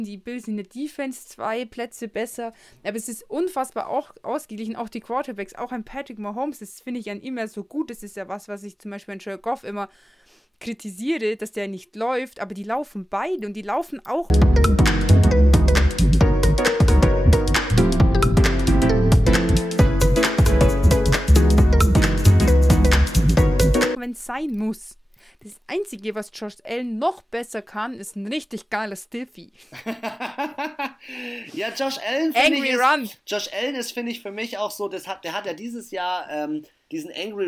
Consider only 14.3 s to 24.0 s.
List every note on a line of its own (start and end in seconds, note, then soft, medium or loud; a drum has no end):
14.30 14.61 C#2 medium
14.34 closed hi-hat medium
14.42 14.56 E3 medium
14.42 14.56 G#3 medium
14.42 14.56 B3 medium
14.42 14.56 D#4 medium
14.42 14.56 F#4 medium
14.42 kick loud
14.56 14.72 A#4 medium
14.64 14.75 C#2 loud
14.64 cross-stick medium
14.64 open hi-hat loud
14.64 high woodblock medium
14.79 14.84 E3 loud
14.79 14.84 G#3 medium
14.79 14.84 B3 medium
14.79 14.84 D#4 medium
14.79 14.84 F#4 loud
14.79 kick loud
14.79 closed hi-hat medium
14.86 clap loud
15.01 closed hi-hat soft
15.09 15.20 F#2 medium
15.09 15.20 E3 medium
15.09 15.20 G#3 medium
15.09 15.20 B3 medium
15.09 15.20 D#4 medium
15.09 15.20 F#4 medium
15.09 open hi-hat loud
15.23 15.29 C#2 medium
15.23 15.31 E3 medium
15.23 15.31 G#3 medium
15.23 15.31 B3 medium
15.23 15.31 D#4 medium
15.23 15.31 F#4 medium
15.23 closed hi-hat medium
15.31 15.85 C#2 loud
15.31 15.50 B4 medium
15.54 15.63 E3 loud
15.54 15.63 G#3 medium
15.54 15.63 B3 medium
15.54 15.63 D#4 medium
15.54 15.63 F#4 loud
15.54 kick loud
15.54 open hi-hat loud
15.68 15.84 B4 medium
15.68 closed hi-hat medium
15.76 clap loud
15.91 closed hi-hat soft
15.98 16.17 G#1 loud
15.98 open hi-hat loud
16.13 open hi-hat medium
16.21 16.32 G#1 loud
16.21 16.30 B3 medium
16.21 16.30 D#4 medium
16.21 16.30 F#4 medium
16.21 16.36 A#4 loud
16.21 16.30 A#4 medium
16.21 16.30 C#5 loud
16.21 kick loud
16.43 16.54 G#1 loud
16.43 16.58 A#4 medium
16.43 cross-stick medium
16.43 open hi-hat loud
16.58 16.63 B3 medium
16.58 16.63 D#4 medium
16.58 16.63 F#4 medium
16.58 16.63 A#4 medium
16.58 16.63 C#5 loud
16.58 closed hi-hat medium
16.65 16.84 A#4 medium
16.65 clap loud
16.80 kick loud
16.80 open hi-hat medium
16.88 16.99 C#2 medium
16.88 16.97 B3 medium
16.88 16.97 D#4 medium
16.88 16.97 F#4 medium
16.88 16.97 A#4 medium
16.88 16.97 C#5 medium
16.88 cross-stick medium
16.88 open hi-hat loud
17.02 17.08 G#1 medium
17.02 17.07 B3 loud
17.02 17.07 D#4 medium
17.02 17.07 F#4 medium
17.02 17.07 A#4 medium
17.02 17.18 B4 loud
17.02 17.07 C#5 loud
17.02 kick loud
17.02 closed hi-hat medium
17.25 17.31 D#2 loud
17.33 17.42 B3 medium
17.33 17.42 D#4 medium
17.33 17.42 F#4 medium
17.33 17.56 A#4 loud
17.33 17.42 A#4 medium
17.33 17.42 C#5 medium
17.33 kick medium
17.33 open hi-hat loud
17.48 17.53 G#1 loud
17.48 closed hi-hat medium
17.55 clap loud
17.70 18.19 D1 medium
17.70 closed hi-hat soft
17.77 17.87 F3 medium
17.77 17.87 A3 medium
17.77 17.87 C4 medium
17.77 17.87 E4 medium
17.77 17.96 F4 medium
17.77 17.87 G4 loud
17.77 open hi-hat loud
17.92 closed hi-hat medium
18.00 18.15 F3 medium
18.00 18.15 A3 medium
18.00 18.15 C4 medium
18.00 18.15 E4 medium
18.00 18.15 G4 medium
18.00 kick loud
18.15 18.30 G4 medium
18.22 18.33 D1 loud
18.22 cross-stick medium
18.22 open hi-hat loud
18.22 high woodblock medium
18.37 18.42 F3 loud
18.37 18.42 A3 medium
18.37 18.42 C4 medium
18.37 18.42 E4 medium
18.37 18.42 G4 loud
18.37 kick loud
18.37 closed hi-hat medium
18.45 clap loud
18.59 closed hi-hat soft
18.67 18.78 G1 medium
18.67 18.78 F3 medium
18.67 18.78 A3 medium
18.67 18.78 C4 medium
18.67 18.78 E4 medium
18.67 18.78 G4 medium
18.67 open hi-hat loud
18.82 18.88 D1 medium
18.82 18.90 F3 medium
18.82 18.90 A3 medium
18.82 18.90 C4 medium
18.82 18.90 E4 medium
18.82 18.90 G4 loud
18.82 closed hi-hat medium
18.89 19.26 D1 loud
18.89 19.08 A4 medium
19.12 kick loud
19.12 open hi-hat loud
19.26 19.32 G1 medium
19.26 19.77 F3 loud
19.26 19.77 A3 medium
19.26 19.77 C4 medium
19.26 19.77 E4 medium
19.26 19.77 A4 loud
19.26 19.42 B4 medium
19.26 closed hi-hat medium
19.34 clap loud
19.49 19.55 A1 loud
19.49 closed hi-hat medium
19.57 open hi-hat loud
19.71 open hi-hat medium
19.78 19.90 F#1 loud
19.78 19.88 A3 medium
19.78 19.88 C#4 medium
19.78 19.88 E4 medium
19.78 19.88 G#4 medium
19.78 19.94 B4 loud
19.78 19.88 B4 loud
19.78 kick loud
19.78 shaker soft
20.01 20.12 F#1 loud
20.01 20.16 B4 medium
20.01 cross-stick soft
20.01 open hi-hat loud
20.01 shaker loud
20.16 20.21 A3 medium
20.16 20.21 C#4 medium
20.16 20.21 E4 medium
20.16 20.21 G#4 medium
20.16 20.21 B4 loud
20.16 closed hi-hat medium
20.16 shaker soft
20.24 20.43 B4 medium
20.24 clap loud
20.24 shaker soft
20.38 kick loud
20.38 open hi-hat medium
20.38 shaker soft
20.46 20.57 B1 medium
20.46 20.55 A3 medium
20.46 20.55 C#4 medium
20.46 20.55 E4 medium
20.46 20.55 G#4 medium
20.46 20.55 B4 medium
20.46 cross-stick medium
20.46 open hi-hat loud
20.46 shaker medium
20.61 20.67 F#1 medium
20.61 20.66 A3 loud
20.61 20.66 C#4 medium
20.61 20.66 E4 medium
20.61 20.66 G#4 medium
20.61 20.66 B4 loud
20.61 20.76 C#5 loud
20.61 kick loud
20.61 closed hi-hat medium
20.61 shaker soft
20.69 shaker soft
20.83 20.89 C#2 loud
20.83 shaker soft
20.91 21.00 A3 medium
20.91 21.00 C#4 medium
20.91 21.00 E4 medium
20.91 21.00 G#4 medium
20.91 21.00 B4 loud
20.91 21.14 B4 medium
20.91 kick medium
20.91 open hi-hat loud
20.91 shaker medium
21.06 21.11 F#1 loud
21.06 closed hi-hat medium
21.06 shaker soft
21.13 clap loud
21.13 shaker medium
21.28 21.77 C#2 medium
21.28 closed hi-hat medium
21.28 shaker soft
21.36 21.45 E3 loud
21.36 21.45 G#3 medium
21.36 21.45 B3 medium
21.36 21.45 D#4 medium
21.36 21.45 F#4 loud
21.36 21.55 G#4 medium
21.36 open hi-hat loud
21.36 shaker loud
21.50 closed hi-hat medium
21.50 shaker soft
21.58 21.73 E3 medium
21.58 21.73 G#3 medium
21.58 21.73 B3 medium
21.58 21.73 D#4 medium
21.58 21.73 F#4 medium
21.58 kick loud
21.58 shaker medium
21.73 21.88 A#4 medium
21.80 21.91 C#2 loud
21.80 cross-stick soft
21.80 open hi-hat loud
21.80 high woodblock medium
21.80 shaker medium
21.95 22.00 E3 loud
21.95 22.00 G#3 medium
21.95 22.00 B3 medium
21.95 22.00 D#4 medium
21.95 22.00 F#4 loud
21.95 kick loud
21.95 closed hi-hat medium
21.95 shaker soft
22.03 clap loud
22.03 shaker soft
22.18 closed hi-hat soft
22.18 shaker soft
22.25 22.36 F#2 medium
22.25 22.36 E3 medium
22.25 22.36 G#3 medium
22.25 22.36 B3 medium
22.25 22.36 D#4 medium
22.25 22.36 F#4 medium
22.25 open hi-hat loud
22.25 shaker medium
22.40 22.46 C#2 medium
22.40 22.48 E3 medium
22.40 22.48 G#3 medium
22.40 22.48 B3 medium
22.40 22.48 D#4 medium
22.40 22.48 F#4 medium
22.40 closed hi-hat medium
22.40 shaker soft
22.48 23.01 C#2 loud
22.48 22.66 B4 medium
22.48 shaker medium
22.62 shaker soft
22.70 22.79 E3 loud
22.70 22.79 G#3 medium
22.70 22.79 B3 medium
22.70 22.79 D#4 medium
22.70 22.79 F#4 loud
22.70 kick loud
22.70 open hi-hat loud
22.70 shaker medium
22.84 23.00 B4 medium
22.84 closed hi-hat medium
22.84 shaker soft
22.92 clap loud
22.92 shaker medium
23.07 closed hi-hat medium
23.07 shaker soft
23.15 23.33 G#1 loud
23.15 open hi-hat loud
23.15 shaker medium
23.29 open hi-hat medium
23.29 shaker soft
23.37 23.48 G#1 loud
23.37 23.46 B3 medium
23.37 23.46 D#4 medium
23.37 23.46 F#4 medium
23.37 23.46 A#4 medium
23.37 23.52 B4 loud
23.37 23.46 C#5 loud
23.37 kick loud
23.37 shaker soft
23.59 23.71 G#1 loud
23.59 23.74 B4 medium
23.59 cross-stick medium
23.59 open hi-hat loud
23.59 shaker medium
23.74 23.79 B3 medium
23.74 23.79 D#4 medium
23.74 23.79 F#4 medium
23.74 23.79 A#4 medium
23.74 23.79 C#5 loud
23.74 closed hi-hat medium
23.74 shaker soft
23.82 23.95 B4 loud
23.82 clap loud
23.82 shaker soft